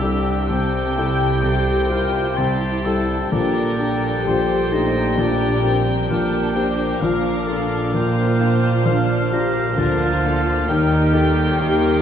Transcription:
Already playing: C2 C3 G3 G4 E5 G5 E6
0.01 G3 D4 E4 G4 A4
0.48 C2 C3 C4 G4 A4 G5 E6
0.96 G3 E4 A4
1.42 C2 C3 G4 A4 C5 D6
1.90 G3 E4 F4 G4 A#4
2.36 C2 C3 E4 G4 C5 A5 C6
2.84 G3 E4 A4 E6
3.31 A#1 A#2 G3 D4 G4 A4 A#4 G5 A5 D6
3.79 A#3 D4 G4 A4
4.26 A#1 A#2 G4 C5 G5 C6
4.73 A3 D4 D#4 G4 A#5
5.18 A#1 A#2 D4 A#4 A5 D6
5.64 A#3 C4 D4 G4
6.10 A#1 A#2 D4 A4 A#4 G5 D6
6.55 A#3 D4 G4 A#4 C5
7.01 A#1 A#2 F3 D4 A#4 F5
7.47 A#3 D4 F4 A4
7.94 A#1 A#2 F4 A#4 C5 G5
8.40 A#3 D4 F4
8.86 A#1 A#2 D4 C5 F5 F6
9.32 A#3 D4 F4 G4 A#5
9.77 A#1 D2 A#2 D3 F4 A#4 F5 A5
10.24 A#3 D4 F4 A4
10.68 D#2 D#3 G3 D#4 G4 A#4 G5
11.13 A#3 D#4 G4 A4
11.58 D#2 D#3 G4 A#4 F5

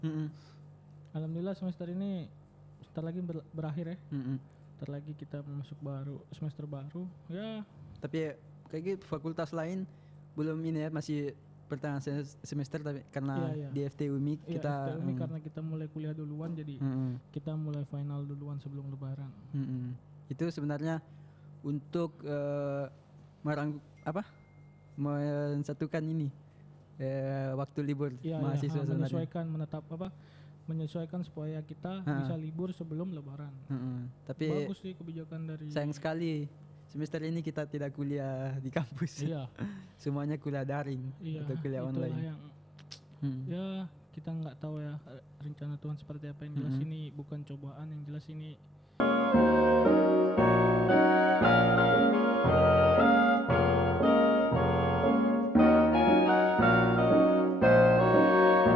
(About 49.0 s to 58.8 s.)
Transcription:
Already playing: G#3 A#3 C#4 F4 G#4 C#5
49.31 D#2 A#3 D#4 F#4 C5
49.84 F#3 C#4 D#4 A#4
50.36 A#1 A#3 D#4 F#4 C#5
50.89 F#3 C#4 D#4 A#4 C#5 F#5
51.41 A#1 C#4 G#4 A#4 F5
51.75 C#4 G#4 A#4 F5
51.92 G#3 A#3 C#4
52.12 A#3 F4 G#4 C#5
52.44 F1 C#4 G#4 A#4 D#5
52.96 G#3 A#3 C#4 G#4 A#4 F5
53.49 F1 A#3 F4 G#4 C#5
53.99 G#3 A#3 C#4 G#4 A#4 D#5
54.52 F1 A#3 F4 G#4 C#5
55.02 G#3 A#3 C#4
55.55 D#2 D#3 C#4 F#4 A#4 D#5
55.92 F4 A#4 C#5 G#5
56.07 F#3 C#4 D#4
56.26 D#4 A#4 C#5 F#5
56.59 A#1 C#4 F#4 A#4 F5
56.96 C#4 F#4 A#4 D#5
57.10 F#3 C#4 D#4
57.61 A#1 G#3 C#4 F4 C5
57.97 A#3 D#4 F#4 C#5
58.13 F#3 C#4 D#4
58.66 A#1

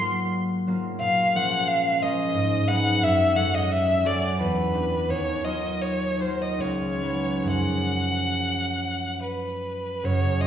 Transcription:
Already playing: G#2 G#4 C6
0.00 F#3 A#3 F4 A#4
0.67 F#3 A#3 F4 A#4
1.00 A#2 F5
1.35 F3 G#3 C#4 A#4 F#5
1.68 F5
2.01 F3 G#3 C#4 A#4 D#5
2.34 G#2
2.67 F#3 G#3 D#4 B4 F#5
3.02 F#2 E5
3.35 F#3 C#4 F#4 A4 F#5
3.55 D#5
3.72 E5
4.04 F#3 C#4 F#4 A4 D5
4.39 E2 B4
4.74 B3 D4 G4
5.09 D#2 C#5
5.43 F#3 D#4 F4 A#4 D#5
5.82 C#5
6.17 F#3 D#4 F4 C5
6.23 A#4
6.42 D#5
6.58 C#2 C#5
7.02 F#3 D#4 G#4 B4
7.43 F#2 F3 C#4 G#4
7.47 A#4 F#5
9.23 B4
10.03 F#1 F#2 C#5
10.22 C#3
10.40 F4 D#5

